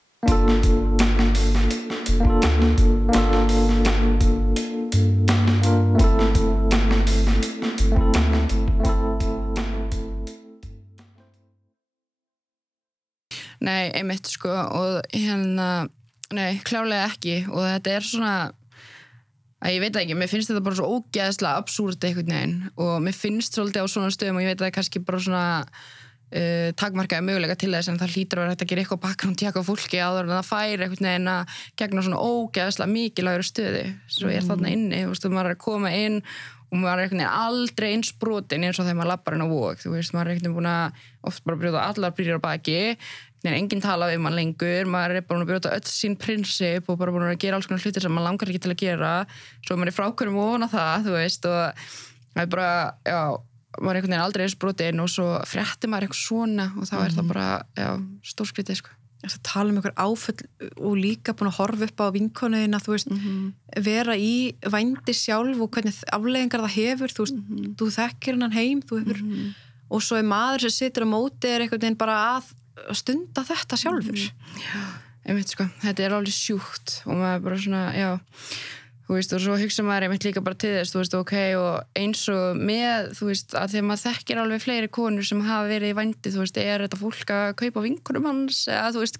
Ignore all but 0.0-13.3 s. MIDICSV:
0, 0, Header, 1, 4, 480
1, 0, Start_track
1, 0, Tempo, 714286
1, 186, Time_signature, 4, 2, 24, 8
1, 8944, End_track
2, 0, Start_track
2, 0, Title_t, "Tine electric piano"
2, 0, Program_c, 0, 4
2, 154, Note_on_c, 0, 58, 89
2, 174, Note_on_c, 0, 62, 84
2, 192, Note_on_c, 0, 65, 80
2, 213, Note_on_c, 0, 69, 101
2, 306, Control_c, 0, 64, 127
2, 1465, Note_off_c, 0, 58, 0
2, 1475, Note_off_c, 0, 62, 0
2, 1480, Note_on_c, 0, 58, 81
2, 1484, Note_off_c, 0, 65, 0
2, 1495, Note_off_c, 0, 69, 0
2, 1500, Note_on_c, 0, 62, 69
2, 1521, Note_on_c, 0, 65, 74
2, 1543, Note_on_c, 0, 69, 81
2, 2063, Note_off_c, 0, 58, 0
2, 2073, Note_off_c, 0, 62, 0
2, 2074, Note_on_c, 0, 58, 87
2, 2083, Note_off_c, 0, 65, 0
2, 2094, Note_off_c, 0, 69, 0
2, 2096, Note_on_c, 0, 62, 77
2, 2115, Note_on_c, 0, 65, 77
2, 2135, Note_on_c, 0, 69, 95
2, 3743, Note_off_c, 0, 58, 0
2, 3753, Note_off_c, 0, 62, 0
2, 3763, Note_off_c, 0, 65, 0
2, 3773, Note_off_c, 0, 69, 0
2, 3773, Note_on_c, 0, 58, 79
2, 3785, Note_on_c, 0, 62, 74
2, 3792, Note_on_c, 0, 65, 74
2, 3805, Note_on_c, 0, 70, 82
2, 3992, Note_off_c, 0, 58, 0
2, 3998, Note_off_c, 0, 62, 0
2, 3999, Note_on_c, 0, 57, 97
2, 4001, Note_off_c, 0, 65, 0
2, 4008, Note_off_c, 0, 70, 0
2, 4018, Note_on_c, 0, 60, 82
2, 4036, Control_c, 0, 64, 0
2, 4037, Note_on_c, 0, 64, 84
2, 4058, Note_on_c, 0, 69, 105
2, 4164, Control_c, 0, 64, 127
2, 5308, Note_off_c, 0, 57, 0
2, 5317, Note_off_c, 0, 60, 0
2, 5321, Note_on_c, 0, 57, 82
2, 5327, Note_off_c, 0, 64, 0
2, 5337, Note_off_c, 0, 69, 0
2, 5340, Note_on_c, 0, 60, 71
2, 5361, Note_on_c, 0, 64, 73
2, 5381, Note_on_c, 0, 69, 84
2, 5903, Note_off_c, 0, 57, 0
2, 5913, Note_off_c, 0, 60, 0
2, 5915, Note_on_c, 0, 57, 84
2, 5923, Note_off_c, 0, 64, 0
2, 5933, Note_off_c, 0, 69, 0
2, 5934, Note_on_c, 0, 60, 81
2, 5954, Note_on_c, 0, 64, 80
2, 5975, Note_on_c, 0, 69, 93
2, 7471, Note_off_c, 0, 57, 0
2, 7480, Note_off_c, 0, 60, 0
2, 7490, Note_off_c, 0, 64, 0
2, 7498, Note_on_c, 0, 57, 80
2, 7501, Note_off_c, 0, 69, 0
2, 7507, Note_on_c, 0, 60, 78
2, 7516, Note_on_c, 0, 64, 72
2, 7527, Note_on_c, 0, 72, 90
2, 7832, Note_off_c, 0, 57, 0
2, 7836, Note_off_c, 0, 60, 0
2, 7841, Note_off_c, 0, 64, 0
2, 7846, Note_off_c, 0, 72, 0
2, 7875, Control_c, 0, 64, 0
2, 8944, End_track
3, 0, Start_track
3, 0, Title_t, "Sub bass"
3, 0, Program_c, 1, 38
3, 191, Note_on_c, 1, 31, 91
3, 1126, Note_off_c, 1, 31, 0
3, 1395, Note_on_c, 1, 29, 101
3, 1603, Note_off_c, 1, 29, 0
3, 1636, Note_on_c, 1, 38, 80
3, 1843, Note_off_c, 1, 38, 0
3, 1870, Note_on_c, 1, 31, 103
3, 2080, Note_off_c, 1, 31, 0
3, 2112, Note_on_c, 1, 31, 91
3, 3047, Note_off_c, 1, 31, 0
3, 3311, Note_on_c, 1, 43, 89
3, 4007, Note_off_c, 1, 43, 0
3, 4028, Note_on_c, 1, 31, 95
3, 4965, Note_off_c, 1, 31, 0
3, 5234, Note_on_c, 1, 31, 100
3, 5442, Note_off_c, 1, 31, 0
3, 5472, Note_on_c, 1, 38, 84
3, 5682, Note_off_c, 1, 38, 0
3, 5711, Note_on_c, 1, 31, 102
3, 5921, Note_off_c, 1, 31, 0
3, 5948, Note_on_c, 1, 31, 99
3, 6885, Note_off_c, 1, 31, 0
3, 7144, Note_on_c, 1, 43, 87
3, 7843, Note_off_c, 1, 43, 0
3, 8944, End_track
4, 0, Start_track
4, 0, Title_t, "Drums"
4, 186, Note_on_c, 9, 36, 99
4, 186, Note_on_c, 9, 42, 80
4, 253, Note_off_c, 9, 36, 0
4, 253, Note_off_c, 9, 42, 0
4, 322, Note_on_c, 9, 38, 41
4, 389, Note_off_c, 9, 38, 0
4, 426, Note_on_c, 9, 36, 88
4, 426, Note_on_c, 9, 42, 61
4, 493, Note_off_c, 9, 36, 0
4, 493, Note_off_c, 9, 42, 0
4, 665, Note_on_c, 9, 42, 77
4, 672, Note_on_c, 9, 38, 102
4, 732, Note_off_c, 9, 42, 0
4, 740, Note_off_c, 9, 38, 0
4, 798, Note_on_c, 9, 38, 56
4, 866, Note_off_c, 9, 38, 0
4, 906, Note_on_c, 9, 46, 74
4, 973, Note_off_c, 9, 46, 0
4, 1039, Note_on_c, 9, 38, 36
4, 1106, Note_off_c, 9, 38, 0
4, 1146, Note_on_c, 9, 42, 80
4, 1213, Note_off_c, 9, 42, 0
4, 1277, Note_on_c, 9, 38, 36
4, 1344, Note_off_c, 9, 38, 0
4, 1385, Note_on_c, 9, 42, 65
4, 1452, Note_off_c, 9, 42, 0
4, 1511, Note_on_c, 9, 36, 83
4, 1578, Note_off_c, 9, 36, 0
4, 1626, Note_on_c, 9, 42, 80
4, 1633, Note_on_c, 9, 38, 107
4, 1693, Note_off_c, 9, 42, 0
4, 1701, Note_off_c, 9, 38, 0
4, 1759, Note_on_c, 9, 38, 46
4, 1826, Note_off_c, 9, 38, 0
4, 1865, Note_on_c, 9, 36, 75
4, 1866, Note_on_c, 9, 42, 55
4, 1933, Note_off_c, 9, 36, 0
4, 1933, Note_off_c, 9, 42, 0
4, 2105, Note_on_c, 9, 42, 74
4, 2113, Note_on_c, 9, 38, 92
4, 2173, Note_off_c, 9, 42, 0
4, 2180, Note_off_c, 9, 38, 0
4, 2237, Note_on_c, 9, 38, 49
4, 2305, Note_off_c, 9, 38, 0
4, 2345, Note_on_c, 9, 46, 66
4, 2412, Note_off_c, 9, 46, 0
4, 2480, Note_on_c, 9, 38, 31
4, 2547, Note_off_c, 9, 38, 0
4, 2586, Note_on_c, 9, 42, 81
4, 2594, Note_on_c, 9, 38, 107
4, 2653, Note_off_c, 9, 42, 0
4, 2661, Note_off_c, 9, 38, 0
4, 2826, Note_on_c, 9, 36, 91
4, 2827, Note_on_c, 9, 42, 64
4, 2893, Note_off_c, 9, 36, 0
4, 2894, Note_off_c, 9, 42, 0
4, 3066, Note_on_c, 9, 42, 88
4, 3134, Note_off_c, 9, 42, 0
4, 3307, Note_on_c, 9, 42, 62
4, 3375, Note_off_c, 9, 42, 0
4, 3547, Note_on_c, 9, 42, 80
4, 3554, Note_on_c, 9, 38, 107
4, 3614, Note_off_c, 9, 42, 0
4, 3622, Note_off_c, 9, 38, 0
4, 3679, Note_on_c, 9, 38, 55
4, 3747, Note_off_c, 9, 38, 0
4, 3786, Note_on_c, 9, 42, 66
4, 3853, Note_off_c, 9, 42, 0
4, 4026, Note_on_c, 9, 36, 109
4, 4028, Note_on_c, 9, 42, 79
4, 4093, Note_off_c, 9, 36, 0
4, 4095, Note_off_c, 9, 42, 0
4, 4160, Note_on_c, 9, 38, 41
4, 4227, Note_off_c, 9, 38, 0
4, 4266, Note_on_c, 9, 36, 89
4, 4267, Note_on_c, 9, 42, 65
4, 4333, Note_off_c, 9, 36, 0
4, 4334, Note_off_c, 9, 42, 0
4, 4509, Note_on_c, 9, 42, 81
4, 4516, Note_on_c, 9, 38, 101
4, 4576, Note_off_c, 9, 42, 0
4, 4583, Note_off_c, 9, 38, 0
4, 4642, Note_on_c, 9, 38, 55
4, 4709, Note_off_c, 9, 38, 0
4, 4750, Note_on_c, 9, 46, 80
4, 4817, Note_off_c, 9, 46, 0
4, 4884, Note_on_c, 9, 38, 37
4, 4951, Note_off_c, 9, 38, 0
4, 4990, Note_on_c, 9, 42, 86
4, 5058, Note_off_c, 9, 42, 0
4, 5122, Note_on_c, 9, 38, 38
4, 5189, Note_off_c, 9, 38, 0
4, 5228, Note_on_c, 9, 42, 70
4, 5296, Note_off_c, 9, 42, 0
4, 5352, Note_on_c, 9, 36, 90
4, 5419, Note_off_c, 9, 36, 0
4, 5468, Note_on_c, 9, 42, 80
4, 5476, Note_on_c, 9, 38, 109
4, 5536, Note_off_c, 9, 42, 0
4, 5543, Note_off_c, 9, 38, 0
4, 5599, Note_on_c, 9, 38, 51
4, 5667, Note_off_c, 9, 38, 0
4, 5708, Note_on_c, 9, 42, 65
4, 5775, Note_off_c, 9, 42, 0
4, 5831, Note_on_c, 9, 36, 90
4, 5898, Note_off_c, 9, 36, 0
4, 5945, Note_on_c, 9, 36, 107
4, 5945, Note_on_c, 9, 42, 82
4, 6012, Note_off_c, 9, 36, 0
4, 6012, Note_off_c, 9, 42, 0
4, 6185, Note_on_c, 9, 36, 85
4, 6185, Note_on_c, 9, 42, 62
4, 6252, Note_off_c, 9, 36, 0
4, 6252, Note_off_c, 9, 42, 0
4, 6424, Note_on_c, 9, 42, 78
4, 6431, Note_on_c, 9, 38, 115
4, 6491, Note_off_c, 9, 42, 0
4, 6498, Note_off_c, 9, 38, 0
4, 6664, Note_on_c, 9, 36, 86
4, 6664, Note_on_c, 9, 42, 69
4, 6731, Note_off_c, 9, 36, 0
4, 6731, Note_off_c, 9, 42, 0
4, 6902, Note_on_c, 9, 42, 84
4, 6969, Note_off_c, 9, 42, 0
4, 7141, Note_on_c, 9, 42, 62
4, 7143, Note_on_c, 9, 36, 84
4, 7208, Note_off_c, 9, 42, 0
4, 7210, Note_off_c, 9, 36, 0
4, 7378, Note_on_c, 9, 42, 85
4, 7386, Note_on_c, 9, 38, 106
4, 7446, Note_off_c, 9, 42, 0
4, 7453, Note_off_c, 9, 38, 0
4, 7513, Note_on_c, 9, 38, 58
4, 7581, Note_off_c, 9, 38, 0
4, 7618, Note_on_c, 9, 42, 69
4, 7686, Note_off_c, 9, 42, 0
4, 8944, End_track
0, 0, End_of_file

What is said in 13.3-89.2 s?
Nei, einmitt sko og hérna, nei, klálega ekki. Og þetta er svona að ég veit ekki, mér finnst þetta bara svo ógeðslega absúrt einhvern veginn. Og mér finnst svolítið á svona stöðum og ég veit að það er kannski bara svona uh, takmarkaði möguleika til þess en það hlýtur að vera hægt að gera eitthvað bakgrunn tjekka á fólki áður en það fær einhvern veginn að gegna svona ógeðslega mikilvægur stöðu. Svo er þarna inni, þú veist, og maður er að koma inn og maður er einhvern veginn aldrei eins brotin eins og þegar maður lappar inn á vók þú veist, maður er einhvern veginn búin að oft bara brjóta allar brýr á baki en enginn tala við mann lengur, maður er bara búin að brjóta öll sín prinsip og bara búin að gera alls konar hlutir sem maður langar ekki til að gera. Svo maður er frákvörum og vona það, þú veist og það er bara, já maður er einhvern veginn aldrei eins brotin og svo frétti maður eitthvað svona og þá er það bara já, stórskritið sko. Að tala um einhver áföll og líka búin að horfa upp á vinkonuðina þú veist, vera í vændi sjálf og hvernig afleggingar það hefur þú veist, þú þekkir hennan heim þú hefur, og svo er maður sem situr á móti er einhvern veginn bara að stunda þetta sjálfur. Einmitt sko, þetta er alveg sjúkt og maður er bara svona, já þú veist, og svo hugsa maður einmitt líka bara til þess þú veist, ok, og eins og með þú veist, að því að maður þekkir alveg fleiri konur sem hafa verið í vændi, þú veist, er þetta fólk að kaupa vinkunum hans, eða þú veist,